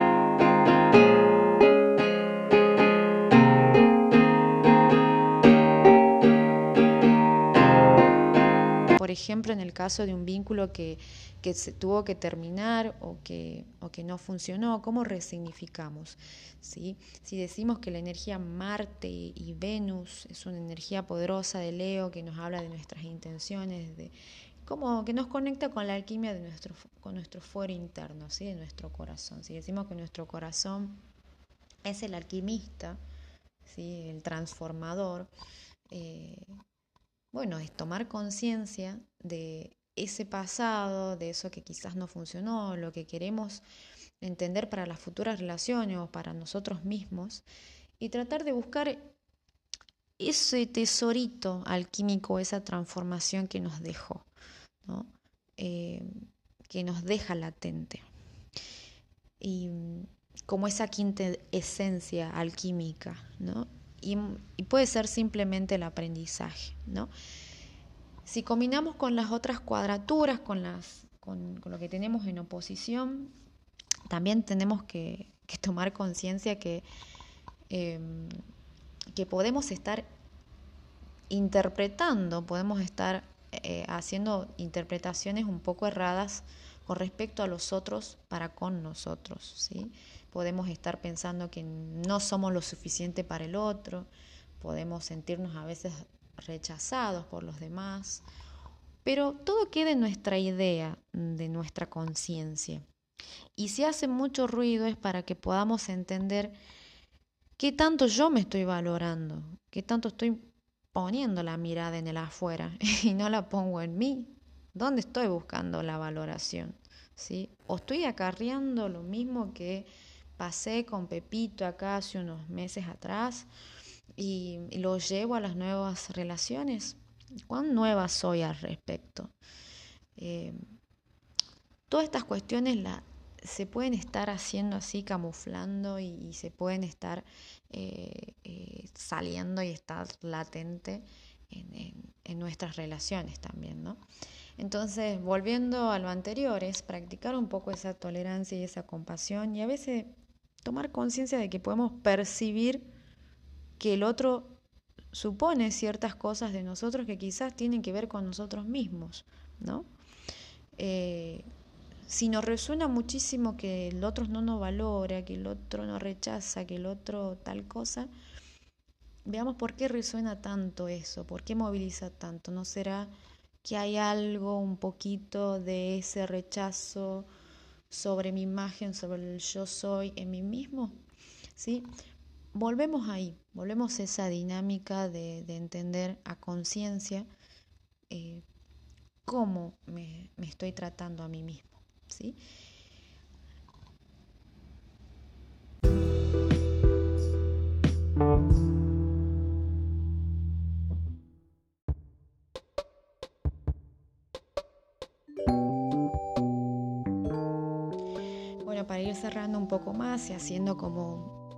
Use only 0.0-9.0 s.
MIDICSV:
0, 0, Header, 1, 2, 480
1, 0, Start_track
1, 0, Key_signature, -4, "minor"
1, 0, Tempo, 530035
1, 1087, Time_signature, 4, 2, 24, 8
1, 8128, End_track
2, 0, Start_track
2, 0, Title_t, "Nylon-string guitar"
2, 0, Program_c, 0, 24
2, 0, Note_on_c, 0, 51, 49
2, 0, Note_on_c, 0, 56, 54
2, 0, Note_on_c, 0, 60, 64
2, 0, Note_on_c, 0, 65, 54
2, 337, Note_off_c, 0, 51, 0
2, 348, Note_on_c, 0, 51, 48
2, 355, Note_off_c, 0, 56, 0
2, 355, Note_off_c, 0, 60, 0
2, 358, Note_on_c, 0, 56, 52
2, 365, Note_on_c, 0, 60, 55
2, 367, Note_off_c, 0, 65, 0
2, 371, Note_on_c, 0, 65, 60
2, 580, Note_off_c, 0, 51, 0
2, 587, Note_off_c, 0, 56, 0
2, 591, Note_on_c, 0, 51, 53
2, 596, Note_off_c, 0, 60, 0
2, 598, Note_on_c, 0, 56, 55
2, 602, Note_off_c, 0, 65, 0
2, 606, Note_on_c, 0, 60, 52
2, 613, Note_on_c, 0, 65, 55
2, 834, Note_off_c, 0, 51, 0
2, 836, Note_off_c, 0, 56, 0
2, 836, Note_on_c, 0, 46, 62
2, 838, Note_on_c, 0, 53, 64
2, 843, Note_off_c, 0, 60, 0
2, 847, Note_on_c, 0, 56, 65
2, 847, Note_on_c, 0, 61, 67
2, 849, Note_off_c, 0, 65, 0
2, 853, Note_on_c, 0, 68, 80
2, 1450, Note_off_c, 0, 68, 0
2, 1454, Note_on_c, 0, 68, 54
2, 1461, Note_off_c, 0, 61, 0
2, 1466, Note_off_c, 0, 46, 0
2, 1467, Note_off_c, 0, 53, 0
2, 1472, Note_off_c, 0, 56, 0
2, 1472, Note_on_c, 0, 61, 46
2, 1476, Note_on_c, 0, 56, 44
2, 1784, Note_off_c, 0, 56, 0
2, 1790, Note_on_c, 0, 53, 47
2, 1791, Note_off_c, 0, 61, 0
2, 1795, Note_on_c, 0, 56, 56
2, 1799, Note_off_c, 0, 68, 0
2, 1802, Note_on_c, 0, 61, 57
2, 1808, Note_on_c, 0, 68, 67
2, 2259, Note_off_c, 0, 53, 0
2, 2270, Note_on_c, 0, 53, 52
2, 2271, Note_off_c, 0, 56, 0
2, 2272, Note_off_c, 0, 61, 0
2, 2274, Note_on_c, 0, 56, 57
2, 2283, Note_on_c, 0, 61, 56
2, 2286, Note_off_c, 0, 68, 0
2, 2289, Note_on_c, 0, 68, 59
2, 2499, Note_off_c, 0, 53, 0
2, 2508, Note_off_c, 0, 56, 0
2, 2509, Note_on_c, 0, 53, 53
2, 2513, Note_off_c, 0, 61, 0
2, 2518, Note_on_c, 0, 56, 57
2, 2522, Note_off_c, 0, 68, 0
2, 2523, Note_on_c, 0, 61, 53
2, 2532, Note_on_c, 0, 68, 63
2, 2995, Note_off_c, 0, 53, 0
2, 2996, Note_on_c, 0, 48, 65
2, 2998, Note_on_c, 0, 51, 66
2, 2999, Note_off_c, 0, 56, 0
2, 3003, Note_on_c, 0, 58, 78
2, 3005, Note_off_c, 0, 61, 0
2, 3006, Note_off_c, 0, 68, 0
2, 3008, Note_on_c, 0, 60, 80
2, 3010, Note_on_c, 0, 68, 80
2, 3377, Note_off_c, 0, 68, 0
2, 3386, Note_off_c, 0, 48, 0
2, 3386, Note_off_c, 0, 60, 0
2, 3387, Note_off_c, 0, 51, 0
2, 3388, Note_on_c, 0, 68, 51
2, 3390, Note_off_c, 0, 58, 0
2, 3397, Note_on_c, 0, 60, 42
2, 3411, Note_on_c, 0, 58, 43
2, 3719, Note_off_c, 0, 58, 0
2, 3724, Note_on_c, 0, 51, 51
2, 3726, Note_off_c, 0, 68, 0
2, 3728, Note_off_c, 0, 60, 0
2, 3730, Note_on_c, 0, 58, 56
2, 3739, Note_on_c, 0, 60, 59
2, 3745, Note_on_c, 0, 68, 58
2, 4194, Note_off_c, 0, 51, 0
2, 4198, Note_on_c, 0, 51, 54
2, 4203, Note_off_c, 0, 58, 0
2, 4206, Note_off_c, 0, 60, 0
2, 4207, Note_on_c, 0, 58, 51
2, 4213, Note_off_c, 0, 68, 0
2, 4217, Note_on_c, 0, 60, 67
2, 4224, Note_on_c, 0, 68, 57
2, 4422, Note_off_c, 0, 51, 0
2, 4433, Note_on_c, 0, 51, 53
2, 4434, Note_off_c, 0, 58, 0
2, 4435, Note_off_c, 0, 60, 0
2, 4442, Note_off_c, 0, 68, 0
2, 4445, Note_on_c, 0, 58, 53
2, 4446, Note_on_c, 0, 60, 52
2, 4453, Note_on_c, 0, 68, 61
2, 4914, Note_off_c, 0, 51, 0
2, 4916, Note_off_c, 0, 58, 0
2, 4918, Note_on_c, 0, 51, 82
2, 4919, Note_on_c, 0, 58, 86
2, 4922, Note_off_c, 0, 60, 0
2, 4925, Note_on_c, 0, 61, 79
2, 4927, Note_off_c, 0, 68, 0
2, 4931, Note_on_c, 0, 67, 81
2, 5283, Note_off_c, 0, 67, 0
2, 5293, Note_off_c, 0, 61, 0
2, 5294, Note_on_c, 0, 67, 54
2, 5303, Note_off_c, 0, 58, 0
2, 5304, Note_on_c, 0, 61, 47
2, 5307, Note_off_c, 0, 51, 0
2, 5314, Note_on_c, 0, 58, 45
2, 5627, Note_on_c, 0, 51, 53
2, 5628, Note_off_c, 0, 58, 0
2, 5632, Note_off_c, 0, 61, 0
2, 5635, Note_off_c, 0, 67, 0
2, 5639, Note_on_c, 0, 58, 60
2, 5643, Note_on_c, 0, 61, 57
2, 5646, Note_on_c, 0, 67, 64
2, 6106, Note_off_c, 0, 51, 0
2, 6109, Note_on_c, 0, 51, 49
2, 6110, Note_off_c, 0, 58, 0
2, 6113, Note_off_c, 0, 61, 0
2, 6121, Note_on_c, 0, 58, 51
2, 6122, Note_off_c, 0, 67, 0
2, 6124, Note_on_c, 0, 61, 59
2, 6132, Note_on_c, 0, 67, 61
2, 6341, Note_off_c, 0, 51, 0
2, 6344, Note_off_c, 0, 58, 0
2, 6352, Note_on_c, 0, 51, 54
2, 6355, Note_off_c, 0, 61, 0
2, 6355, Note_on_c, 0, 58, 60
2, 6359, Note_off_c, 0, 67, 0
2, 6366, Note_on_c, 0, 61, 52
2, 6370, Note_on_c, 0, 67, 52
2, 6828, Note_off_c, 0, 51, 0
2, 6830, Note_on_c, 0, 41, 73
2, 6837, Note_on_c, 0, 48, 68
2, 6838, Note_off_c, 0, 58, 0
2, 6838, Note_on_c, 0, 51, 70
2, 6839, Note_off_c, 0, 61, 0
2, 6842, Note_on_c, 0, 56, 75
2, 6843, Note_on_c, 0, 60, 77
2, 6845, Note_off_c, 0, 67, 0
2, 6849, Note_on_c, 0, 65, 84
2, 7209, Note_off_c, 0, 65, 0
2, 7217, Note_off_c, 0, 60, 0
2, 7220, Note_on_c, 0, 65, 54
2, 7223, Note_off_c, 0, 41, 0
2, 7223, Note_off_c, 0, 56, 0
2, 7226, Note_off_c, 0, 48, 0
2, 7227, Note_off_c, 0, 51, 0
2, 7227, Note_on_c, 0, 60, 44
2, 7234, Note_on_c, 0, 56, 45
2, 7240, Note_on_c, 0, 51, 40
2, 7540, Note_off_c, 0, 51, 0
2, 7551, Note_on_c, 0, 51, 51
2, 7552, Note_off_c, 0, 56, 0
2, 7559, Note_off_c, 0, 60, 0
2, 7561, Note_off_c, 0, 65, 0
2, 7562, Note_on_c, 0, 56, 59
2, 7570, Note_on_c, 0, 60, 55
2, 7574, Note_on_c, 0, 65, 53
2, 8028, Note_off_c, 0, 51, 0
2, 8038, Note_on_c, 0, 51, 56
2, 8043, Note_off_c, 0, 56, 0
2, 8046, Note_off_c, 0, 60, 0
2, 8047, Note_on_c, 0, 56, 59
2, 8057, Note_off_c, 0, 65, 0
2, 8057, Note_on_c, 0, 60, 59
2, 8061, Note_on_c, 0, 65, 62
2, 8128, Note_off_c, 0, 51, 0
2, 8128, Note_off_c, 0, 56, 0
2, 8128, Note_off_c, 0, 60, 0
2, 8128, Note_off_c, 0, 65, 0
2, 8128, End_track
0, 0, End_of_file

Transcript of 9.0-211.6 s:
por ejemplo, en el caso de un vínculo que, que se tuvo que terminar o que, o que no funcionó, cómo resignificamos. ¿sí? Si decimos que la energía Marte y Venus es una energía poderosa de Leo que nos habla de nuestras intenciones, de como que nos conecta con la alquimia de nuestro, con nuestro fuero interno, ¿sí? de nuestro corazón. Si decimos que nuestro corazón es el alquimista, ¿sí? el transformador. Eh, bueno, es tomar conciencia de ese pasado, de eso que quizás no funcionó, lo que queremos entender para las futuras relaciones o para nosotros mismos, y tratar de buscar ese tesorito alquímico, esa transformación que nos dejó, eh, que nos deja latente. Y como esa quinta esencia alquímica, ¿no? Y, puede ser simplemente el aprendizaje, ¿no? Si combinamos con las otras cuadraturas, con, las, con, lo que tenemos en oposición, también tenemos que, tomar conciencia que, em, que podemos estar interpretando, podemos estar eh, haciendo interpretaciones un poco erradas con respecto a los otros para con nosotros, ¿sí? podemos estar pensando que no somos lo suficiente para el otro, podemos sentirnos a veces rechazados por los demás, pero todo queda en nuestra idea, de nuestra conciencia. Y si hace mucho ruido es para que podamos entender qué tanto yo me estoy valorando, qué tanto estoy poniendo la mirada en el afuera y no la pongo en mí. ¿Dónde estoy buscando la valoración? ¿Sí? ¿O estoy acarreando lo mismo que pasé con Pepito acá hace unos meses atrás y, lo llevo a las nuevas relaciones. ¿Cuán nueva soy al respecto? Eh, todas estas cuestiones la, se pueden estar haciendo así, camuflando y, se pueden estar eh, eh, saliendo y estar latente en, en, nuestras relaciones también, ¿no? Entonces, volviendo a lo anterior, es practicar un poco esa tolerancia y esa compasión y a veces tomar conciencia de que podemos percibir que el otro supone ciertas cosas de nosotros que quizás tienen que ver con nosotros mismos, ¿no? Eh, si nos resuena muchísimo que el otro no nos valora, que el otro nos rechaza, que el otro tal cosa, veamos por qué resuena tanto eso, por qué moviliza tanto. ¿No será que hay algo un poquito de ese rechazo sobre mi imagen, sobre el yo soy en mí mismo. ¿sí? Volvemos ahí, volvemos a esa dinámica de, entender a conciencia eh, cómo me, estoy tratando a mí mismo. ¿sí? bueno, para ir cerrando un poco más y haciendo como